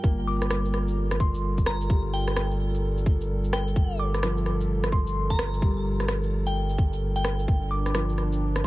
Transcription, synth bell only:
0.27 D6
1.20 C6
1.67 A#5
2.13 G5
3.53 G5
3.99 D6
4.92 C6
5.30 A#5
6.47 G5
7.16 G5
7.71 D6

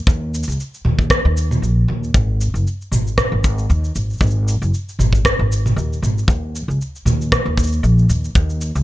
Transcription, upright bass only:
0.07 D#2
0.48 C#2
0.85 D#2
1.25 D#2
1.62 A#1
1.88 D#2
2.14 G#1
2.54 F#1
2.91 G#1
3.32 G#1
3.70 D#2
3.96 G#1
4.21 G#1
4.62 F#1
4.99 G#1
5.39 G#1
5.76 D#2
6.02 G#1
6.28 D#2
6.68 C#2
7.05 D#2
7.46 D#2
7.83 A#1
8.09 D#2
8.35 D#2
8.75 C#2

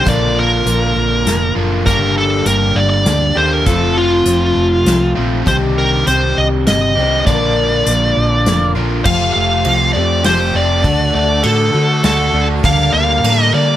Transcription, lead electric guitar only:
0.08 D5
0.39 A#4
1.86 A#4
2.18 A4
2.47 A#4
2.76 D5
2.90 D5
3.37 C5
3.53 A#4
3.66 A4
3.97 F4
5.48 C5
5.78 A#4
6.08 C5
6.38 D#5
6.68 D#5
7.26 D5
9.05 F5
9.33 F5
9.93 D5
10.25 C5
10.56 D5
11.15 D5
11.44 A4
12.05 A4
12.65 F5
12.94 F5
13.42 D#5
13.54 D5

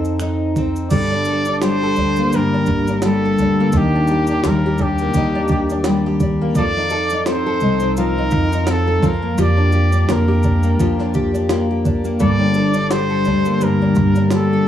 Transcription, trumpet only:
Already playing: A4
0.91 D5
1.64 C5
2.35 A#4
3.04 A4
3.77 G4
4.47 A#4
4.82 G4
6.57 D5
7.29 C5
8.00 A#4
8.71 A4
9.07 A#4
9.42 D5
10.12 A#4
12.21 D5
12.91 C5
13.64 A#4
14.35 A4

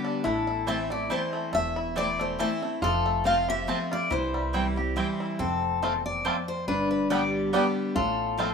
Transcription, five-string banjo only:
Already playing: G4
0.05 D4
0.24 A3
0.47 E4
0.67 C4
0.90 A3
1.10 E4
1.33 A3
1.53 A3
1.76 E4
1.96 C4
2.19 A3
2.39 E4
2.63 A3
2.82 F3
3.06 A3
3.25 F4
3.48 G4
3.68 C4
3.92 F4
4.11 E3
4.34 G3
4.54 E4
4.77 G4
4.97 C4
5.20 E4
5.83 A3 C4 F4
6.26 A3 C4 F4
7.11 G3 B3 D4
7.53 G3 B3 D4
8.39 A3 C4 F4

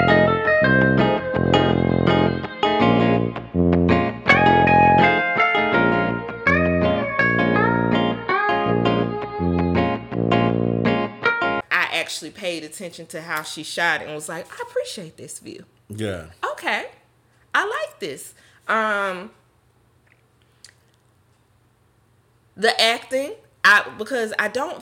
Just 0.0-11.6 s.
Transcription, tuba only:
Already playing: F1
0.45 F1
0.62 C2
1.19 F1
1.35 F1
2.64 F1
2.81 A#1
3.37 A#1
3.54 F2
4.11 A#1
4.27 F1
5.57 F1
5.73 A#1
6.29 A#1
6.46 F2
7.03 A#1
7.19 A#1
8.49 A#1
8.66 A#1
9.22 A#1
9.39 F2
9.96 A#1
10.12 A#1
11.43 A#1

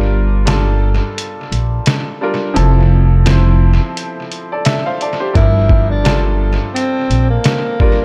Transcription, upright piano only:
Already playing: G3 D4 F4 A#4
0.45 G3 D4 F4 A4
2.21 G3 D4 F4 A#4
2.54 F3 C4 E4 A4
3.26 F3 C4 E4 C5
4.52 A4 D5
4.66 A4 E5
4.86 C5 F5
5.02 A4 D5
5.20 G4 C5
5.33 F3 G3 D4 A#4
6.04 G3 D4 F4 A4
7.79 G3 D4 F4 A#4

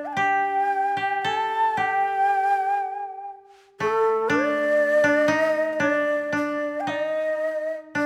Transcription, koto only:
Already playing: D4
0.17 G4
0.97 G4
1.24 A4
1.77 G4
3.80 A3
4.30 D4
5.04 D4
5.28 D#4
5.80 D4
6.32 D4
6.87 D#4
7.95 D4

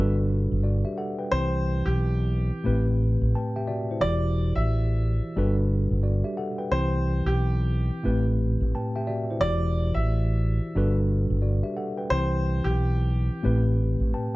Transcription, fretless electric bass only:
Already playing: G1
0.52 G1
1.32 C2
1.87 B1
2.67 A1
3.21 A1
4.02 E1
4.56 A1
5.37 G1
5.91 G1
6.71 C2
7.26 B1
8.06 A1
8.61 A1
9.41 E1
9.95 A1
10.76 G1
11.30 G1
12.11 C2
12.65 B1
13.46 A1
14.00 A1

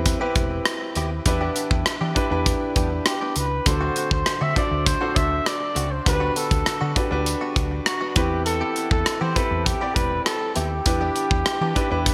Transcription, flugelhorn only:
3.07 G4
3.37 B4
3.67 C5
4.12 C5
4.42 E5
4.57 D5
4.86 C5
5.16 E5
5.47 D5
5.91 C5
6.08 B4
6.37 A4
7.86 F#4
8.17 G4
8.46 A4
8.91 A4
9.21 C5
9.36 B4
9.66 G4
9.95 B4
10.25 A4
10.55 G4

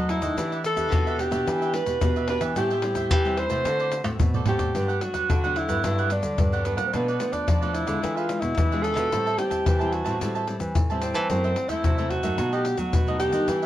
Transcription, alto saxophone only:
0.10 E4
0.66 A4
1.20 G4
1.75 B4
2.29 B4
2.57 G4
3.12 G4
3.38 C5
4.48 G4
5.02 F#4
5.57 E4
6.12 D4
6.66 B3
6.87 C4
6.93 B3
7.33 D4
7.74 E4
8.17 F4
8.40 E4
8.82 A4
9.38 G4
9.92 F#4
11.02 C4
11.31 C4
11.69 E4
12.11 F#4
12.54 G4
12.78 F#4
13.20 G4

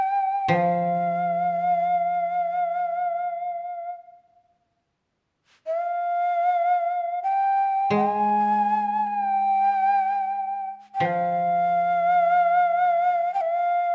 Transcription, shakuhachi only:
Already playing: G5
0.52 F5 G5
5.67 F5
7.23 G5
7.96 G5
8.09 G#5
9.07 G#5
9.20 G5
10.95 G5
11.06 F5
13.34 G5
13.41 E5
13.52 F5

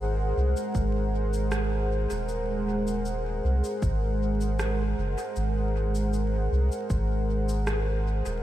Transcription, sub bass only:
Already playing: G#1
0.36 C2
0.75 G#1
2.11 D#1
3.44 C2
3.82 G#1
4.98 F#1
5.36 G#1
6.51 C2
6.90 G#1
8.26 D#1

